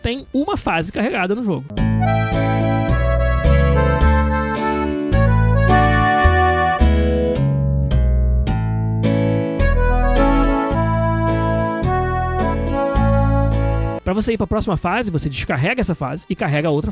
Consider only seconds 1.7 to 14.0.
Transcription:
1.77 A1 A2
2.01 F#5
2.05 E5 G5
2.32 A1 E3 A3 C#4 E4 E5 G5
2.60 C#4 E4 E5 G5
2.88 B1 E2 C#5 E5
3.18 C#5 E5
3.44 C#2 E3 A3 C#4 E4 C#5
3.48 E5
3.75 A4 C5
4.01 D2 D3 A4 C5
4.29 A4 C5
4.55 D3 A3 D4 F#4 A4
5.12 A1 A2 C#5
5.26 B4
5.55 C#5
5.68 D3 A3 D4 F#4 D5
6.24 E2
6.79 D2 E3 G#3 B3 E4
7.35 C#2 F#2
7.91 B1 G#2
8.47 A1 A2
9.03 E3 A3 C#4 E4
9.59 E1 E2 C#5
9.76 B4
9.88 B3
10.03 C#5
10.15 E3 A3 C#4 E4 A4
10.43 C#4 E4
10.71 A1 A2 E4
11.27 E3 A3 C#4 E4
11.82 E1 E2 F#4
12.38 E3 A3 C#4 E4
12.67 C#4 E4
12.95 A1 A2
13.51 E3 A3 C#4 E4

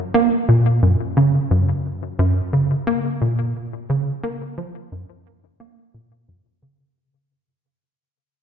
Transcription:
0.14 A#3
0.48 A#2
0.82 F#2
1.17 C#3
1.51 F#2
2.19 F#2
2.53 C#3
2.87 A#3
3.21 A#2
3.90 C#3
4.23 A#3
4.58 F3
4.92 F#2
5.60 A#3
5.94 A#2
6.28 F#2
6.62 C#3

